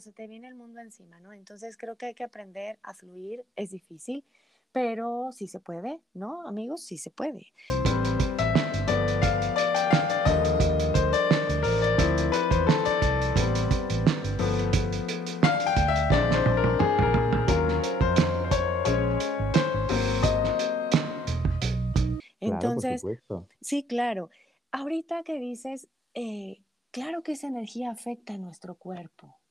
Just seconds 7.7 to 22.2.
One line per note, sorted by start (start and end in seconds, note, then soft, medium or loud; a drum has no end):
7.70 7.81 C2 medium
7.70 7.81 F3 soft
7.70 7.82 C4 soft
7.70 8.16 C4 medium
7.70 7.82 E4 medium
7.70 8.41 C5 medium
7.70 closed hi-hat soft
7.85 8.15 A1 medium
7.85 8.85 G3 soft
7.85 8.85 C4 medium
7.85 8.85 B4 soft
7.85 kick medium
7.85 closed hi-hat medium
8.05 closed hi-hat medium
8.20 kick medium
8.20 closed hi-hat medium
8.39 8.53 A1 medium
8.39 8.91 E5 medium
8.39 closed hi-hat soft
8.55 muted fingered electric bass stroke soft
8.55 snare loud
8.74 8.87 G1 medium
8.74 closed hi-hat medium
8.87 9.48 G1 medium
8.87 9.35 F3 soft
8.87 9.36 A3 soft
8.87 9.36 B3 medium
8.87 10.58 B4 medium
8.87 9.20 D5 medium
8.87 closed hi-hat medium
9.08 closed hi-hat soft
9.22 9.58 F5 medium
9.22 kick medium
9.22 closed hi-hat medium
9.42 closed hi-hat soft
9.56 9.76 D5 medium
9.56 closed hi-hat medium
9.75 9.92 G5 medium
9.75 closed hi-hat medium
9.90 10.11 F5 medium
9.90 snare loud
10.10 10.15 D5 medium
10.10 closed hi-hat medium
10.25 10.56 D#2 medium
10.25 10.74 D3 medium
10.25 10.73 F3 medium
10.25 10.73 G3 soft
10.25 12.29 A#4 medium
10.25 10.97 D#5 loud
10.25 kick medium
10.25 closed hi-hat medium
10.45 closed hi-hat soft
10.60 10.90 D#2 medium
10.60 kick medium
10.60 closed hi-hat medium
10.80 closed hi-hat medium
10.94 11.12 D2 medium
10.94 11.14 C5 medium
10.94 kick medium
10.94 closed hi-hat medium
11.13 11.65 D5 loud
11.13 closed hi-hat soft
11.31 snare loud
11.49 11.62 D2 medium
11.49 closed hi-hat soft
11.63 11.94 A1 medium
11.63 11.68 A#4 medium
11.63 12.29 C5 medium
11.63 open hi-hat medium
11.82 12.34 D5 medium
11.82 closed hi-hat medium
11.98 12.28 D2 loud
11.98 12.98 F3 medium
11.98 12.98 C4 soft
11.98 12.98 E4 medium
11.98 kick loud
11.98 closed hi-hat medium
12.18 closed hi-hat medium
12.32 12.50 B4 medium
12.32 closed hi-hat medium
12.51 12.65 E2 medium
12.51 12.66 C5 medium
12.51 kick medium
12.51 closed hi-hat medium
12.67 12.84 A4 medium
12.67 snare loud
12.85 14.53 D5 medium
12.85 muted fingered electric bass stroke soft
12.85 closed hi-hat medium
13.02 13.31 C2 medium
13.02 kick medium
13.02 closed hi-hat medium
13.22 closed hi-hat soft
13.36 13.66 A1 loud
13.36 14.35 G3 medium
13.36 14.36 B3 soft
13.36 14.36 C4 medium
13.36 14.70 B4 medium
13.36 kick medium
13.36 closed hi-hat medium
13.55 closed hi-hat medium
13.71 kick medium
13.71 closed hi-hat medium
13.90 14.03 A1 medium
13.90 closed hi-hat soft
14.06 muted fingered electric bass stroke soft
14.06 snare loud
14.24 14.37 G1 medium
14.24 closed hi-hat soft
14.39 14.98 G1 medium
14.39 14.86 F3 medium
14.39 14.86 A3 medium
14.39 14.87 B3 medium
14.39 open hi-hat medium
14.59 closed hi-hat soft
14.73 kick loud
14.73 closed hi-hat medium
14.92 closed hi-hat soft
15.08 closed hi-hat medium
15.26 closed hi-hat medium
15.42 16.07 D5 medium
15.42 15.65 F5 loud
15.42 snare loud
15.60 closed hi-hat medium
15.66 15.89 G5 loud
15.76 16.06 D2 loud
15.76 kick medium
15.76 closed hi-hat medium
15.88 16.12 E5 medium
15.96 closed hi-hat soft
16.10 16.40 A#1 loud
16.10 17.10 G#3 medium
16.10 17.10 C4 soft
16.10 17.11 D4 medium
16.10 16.35 D5 medium
16.10 kick loud
16.10 snare medium
16.31 16.58 C5 medium
16.31 snare medium
16.46 16.75 A#1 medium
16.46 high tom medium
16.57 16.81 A#4 medium
16.64 high tom medium
16.79 17.03 G#4 medium
16.79 muted fingered electric bass stroke soft
16.79 mid tom medium
16.99 17.12 A#1 medium
16.99 17.45 A#4 medium
16.99 mid tom medium
17.14 17.44 A#2 medium
17.14 floor tom loud
17.33 floor tom medium
17.48 17.78 D#2 medium
17.48 17.95 F#3 medium
17.48 17.95 C#4 soft
17.48 17.95 F4 medium
17.48 18.03 A#4 medium
17.48 kick medium
17.48 closed hi-hat medium
17.68 snare soft
17.81 19.16 C5 medium
17.81 closed hi-hat medium
18.01 18.82 F2 medium
18.01 18.43 C5 medium
18.01 kick medium
18.16 snare loud
18.16 closed hi-hat medium
18.44 18.51 C5 medium
18.51 18.84 C#5 medium
18.51 kick medium
18.51 closed hi-hat medium
18.85 19.16 A#1 medium
18.85 19.32 G#3 soft
18.85 19.33 C#4 medium
18.85 19.33 C5 soft
18.85 19.56 C#5 medium
18.85 closed hi-hat medium
19.20 closed hi-hat medium
19.40 19.53 G#1 medium
19.54 20.25 C5 medium
19.54 snare loud
19.54 closed hi-hat medium
19.74 19.87 G#1 medium
19.89 20.48 G#1 loud
19.89 20.36 F#3 medium
19.89 20.36 A#3 medium
19.89 20.37 C4 medium
19.89 open hi-hat medium
20.23 21.57 D#5 medium
20.23 kick medium
20.23 closed hi-hat medium
20.44 snare soft
20.59 closed hi-hat medium
20.92 snare loud
20.92 closed hi-hat medium
21.27 21.56 E1 medium
21.27 closed hi-hat medium
21.45 kick medium
21.62 21.91 B1 medium
21.62 closed hi-hat medium
21.94 22.12 B1 medium
21.94 22.20 D#4 medium
21.94 kick loud
21.94 closed hi-hat medium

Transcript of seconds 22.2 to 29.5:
Entonces, sí, claro. Ahorita que dices, eh, claro que esa energía afecta a nuestro cuerpo.